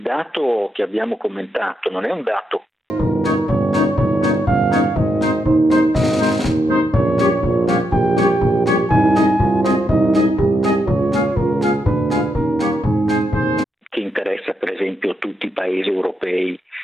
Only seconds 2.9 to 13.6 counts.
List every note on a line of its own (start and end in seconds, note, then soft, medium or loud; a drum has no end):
2.90 3.45 D#4 soft
2.90 3.02 C5 medium
2.99 3.40 G1 soft
2.99 3.49 A#4 soft
2.99 concert bass drum medium
3.24 3.33 A#3 soft
3.24 3.33 C#4 soft
3.24 3.33 D#4 soft
3.24 3.33 C#5 soft
3.24 snare soft
3.48 3.90 G1 medium
3.48 3.99 C#4 soft
3.48 3.95 C#5 medium
3.48 concert bass drum medium
3.73 3.82 A#3 soft
3.73 3.83 C#4 soft
3.73 3.82 D#4 soft
3.73 3.83 D#4 soft
3.73 3.82 C#5 soft
3.73 snare soft
3.98 4.39 G1 medium
3.98 4.47 D#4 medium
3.98 4.44 C#5 medium
3.98 concert bass drum medium
4.22 4.32 A#3 soft
4.22 4.32 C#4 soft
4.22 4.31 D#4 soft
4.22 4.32 D#4 soft
4.22 4.31 C#5 soft
4.22 snare soft
4.47 4.88 G1 medium
4.47 4.93 C#4 soft
4.47 4.98 F5 medium
4.47 concert bass drum medium
4.71 4.81 A#3 soft
4.71 4.81 C#4 soft
4.71 4.80 D#4 soft
4.71 4.81 D#4 soft
4.71 4.80 C#5 soft
4.71 snare soft
4.96 5.38 G#1 medium
4.96 5.43 C4 soft
4.96 5.45 D#5 medium
4.96 concert bass drum medium
5.20 5.30 G#3 soft
5.20 5.30 C4 soft
5.20 5.30 D#4 soft
5.20 5.30 C5 soft
5.20 snare soft
5.45 5.87 D#2 medium
5.45 5.96 D#4 medium
5.45 5.57 C5 medium
5.45 concert bass drum medium
5.70 5.80 G#3 soft
5.70 5.80 C4 soft
5.70 5.79 D#4 soft
5.70 5.79 C5 soft
5.70 5.81 C5 medium
5.70 snare soft
5.95 6.36 G#1 medium
5.95 6.65 C4 medium
5.95 6.41 D#5 medium
5.95 concert bass drum medium
5.95 snare soft
6.20 6.29 G#3 soft
6.20 6.29 C4 soft
6.20 6.28 D#4 soft
6.20 6.29 D#4 soft
6.20 6.28 C5 soft
6.44 6.85 D#2 medium
6.44 concert bass drum medium
6.44 snare soft
6.69 6.78 G#3 soft
6.69 6.78 C4 soft
6.69 6.78 D#4 soft
6.69 6.80 C5 medium
6.69 6.78 C5 soft
6.93 7.34 A#1 medium
6.93 7.44 C#4 medium
6.93 7.63 C#5 medium
6.93 concert bass drum medium
7.18 7.28 G3 soft
7.18 7.27 C#4 soft
7.18 7.27 G4 soft
7.18 7.28 G4 soft
7.18 7.28 C#5 soft
7.18 snare soft
7.43 7.80 A#1 medium
7.43 7.94 F4 medium
7.43 concert bass drum medium
7.67 7.76 G3 soft
7.67 7.76 C#4 soft
7.67 7.76 G4 soft
7.67 7.77 G4 soft
7.67 7.77 C#5 soft
7.67 7.79 F5 medium
7.67 snare soft
7.92 8.33 A#1 medium
7.92 8.90 G4 medium
7.92 8.62 G5 medium
7.92 concert bass drum medium
8.16 8.25 G3 soft
8.16 8.25 C#4 soft
8.16 8.26 G4 soft
8.16 8.25 C#5 soft
8.16 snare soft
8.41 8.82 A#1 medium
8.41 concert bass drum medium
8.66 8.75 G3 soft
8.66 8.75 C#4 soft
8.66 8.75 G4 soft
8.66 8.75 C#5 soft
8.66 8.77 G5 medium
8.66 snare soft
8.90 9.31 C2 medium
8.90 9.36 D#4 medium
8.90 9.60 G#5 medium
8.90 concert bass drum medium
9.15 9.25 G#3 soft
9.15 9.25 C4 soft
9.15 9.24 D#4 soft
9.15 9.24 G#4 soft
9.15 9.24 D#5 soft
9.15 snare soft
9.40 9.81 C2 medium
9.40 9.85 F4 medium
9.40 concert bass drum medium
9.64 9.74 G#3 soft
9.64 9.74 C4 soft
9.64 9.74 D#4 soft
9.64 9.74 G#4 soft
9.64 9.87 C5 medium
9.64 9.74 D#5 soft
9.64 snare soft
9.89 10.30 C2 medium
9.89 10.35 D#4 medium
9.89 10.35 D#5 medium
9.89 concert bass drum medium
10.14 10.23 G#3 soft
10.14 10.23 C4 soft
10.14 10.23 D#4 soft
10.14 10.23 G#4 soft
10.14 10.23 D#5 soft
10.14 snare soft
10.38 10.79 C2 medium
10.38 10.88 G4 medium
10.38 concert bass drum medium
10.63 10.72 G#3 soft
10.63 10.72 C4 soft
10.63 10.72 D#4 soft
10.63 10.73 G#4 soft
10.63 10.73 D#5 soft
10.63 snare soft
10.87 11.28 C#2 medium
10.87 11.85 F4 medium
10.87 11.38 C#5 medium
10.87 concert bass drum medium
11.12 11.21 G#3 soft
11.12 11.21 A#3 soft
11.12 11.21 F4 soft
11.12 11.22 G#4 soft
11.12 11.22 F5 soft
11.12 snare soft
11.36 11.77 C#2 medium
11.36 11.64 A#4 medium
11.36 concert bass drum medium
11.61 11.70 G#3 soft
11.61 11.70 A#3 soft
11.61 11.70 F4 soft
11.61 11.71 G#4 soft
11.61 11.86 G#4 medium
11.61 11.71 F5 soft
11.61 snare soft
11.86 12.27 D2 medium
11.86 12.31 D4 soft
11.86 12.32 B4 medium
11.86 concert bass drum medium
12.10 12.20 G#3 soft
12.10 12.20 D4 soft
12.10 12.20 F4 soft
12.10 12.19 G#4 soft
12.10 12.20 F5 soft
12.10 snare soft
12.35 12.76 D#2 soft
12.35 12.85 C#4 soft
12.35 12.81 A#4 medium
12.35 concert bass drum medium
12.59 12.69 G3 soft
12.59 12.69 C#4 soft
12.59 12.69 F4 soft
12.59 12.69 G4 soft
12.59 12.69 C#5 soft
12.59 snare soft
12.83 13.25 G#2 soft
12.83 13.64 C4 soft
12.83 13.64 G#4 medium
12.83 concert bass drum medium
13.08 13.18 G#3 soft
13.08 13.18 C4 soft
13.08 13.18 D#4 soft
13.08 13.17 G#4 soft
13.08 13.17 C5 soft
13.08 snare soft
13.32 13.64 D#2 soft
13.32 13.64 C5 soft
13.32 concert bass drum medium
13.57 13.64 G#3 soft
13.57 13.64 C4 soft
13.57 13.64 D#4 soft
13.57 snare soft